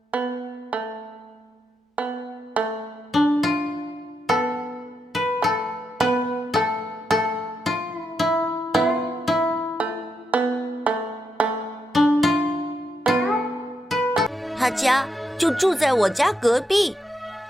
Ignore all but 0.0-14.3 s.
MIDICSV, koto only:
0, 0, Header, 1, 2, 480
1, 0, Start_track
1, 0, Tempo, 1214575
1, 1013, Time_signature, 4, 2, 24, 8
1, 1013, Tempo, 1140684
1, 2453, Tempo, 1107011
1, 3413, Tempo, 1073345
1, 4853, Tempo, 1102941
1, 6091, End_track
2, 0, Start_track
2, 0, Title_t, "Koto"
2, 0, Program_c, 0, 107
2, 1255, Note_on_c, 0, 62, 57
2, 1379, Note_on_c, 0, 65, 65
2, 1740, Note_on_c, 0, 69, 71
2, 2101, Note_on_c, 0, 71, 67
2, 2222, Note_off_c, 0, 69, 0
2, 2224, Note_on_c, 0, 69, 65
2, 2275, Note_off_c, 0, 62, 0
2, 2299, Note_off_c, 0, 65, 0
2, 2459, Note_off_c, 0, 71, 0
2, 2461, Note_on_c, 0, 71, 73
2, 2690, Note_off_c, 0, 69, 0
2, 2692, Note_on_c, 0, 69, 73
2, 2937, Note_off_c, 0, 69, 0
2, 2939, Note_on_c, 0, 69, 77
2, 3179, Note_on_c, 0, 65, 70
2, 3231, Note_off_c, 0, 71, 0
2, 3305, Note_off_c, 0, 65, 0
2, 3305, Note_on_c, 0, 64, 70
2, 3411, Note_off_c, 0, 64, 0
2, 3411, Note_on_c, 0, 64, 69
2, 3656, Note_off_c, 0, 64, 0
2, 3656, Note_on_c, 0, 64, 70
2, 3710, Note_off_c, 0, 64, 0
2, 3710, Note_on_c, 0, 65, 70
2, 3775, Note_off_c, 0, 69, 0
2, 3894, Note_on_c, 0, 64, 67
2, 3921, Note_off_c, 0, 65, 0
2, 4149, Note_off_c, 0, 64, 0
2, 4149, Note_on_c, 0, 65, 67
2, 4203, Note_off_c, 0, 65, 0
2, 4203, Note_on_c, 0, 64, 67
2, 4288, Note_off_c, 0, 64, 0
2, 4288, Note_on_c, 0, 65, 67
2, 4342, Note_off_c, 0, 65, 0
2, 4342, Note_on_c, 0, 64, 67
2, 4905, Note_off_c, 0, 64, 0
2, 5083, Note_on_c, 0, 62, 66
2, 5206, Note_on_c, 0, 65, 80
2, 5575, Note_off_c, 0, 65, 0
2, 5575, Note_on_c, 0, 65, 81
2, 5688, Note_off_c, 0, 65, 0
2, 5688, Note_on_c, 0, 69, 81
2, 5937, Note_on_c, 0, 71, 69
2, 6051, Note_off_c, 0, 69, 0
2, 6052, Note_on_c, 0, 69, 74
2, 6091, Note_off_c, 0, 62, 0
2, 6091, Note_off_c, 0, 69, 0
2, 6091, Note_off_c, 0, 71, 0
2, 6091, End_track
0, 0, End_of_file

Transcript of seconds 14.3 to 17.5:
他家。”就住在我家隔壁。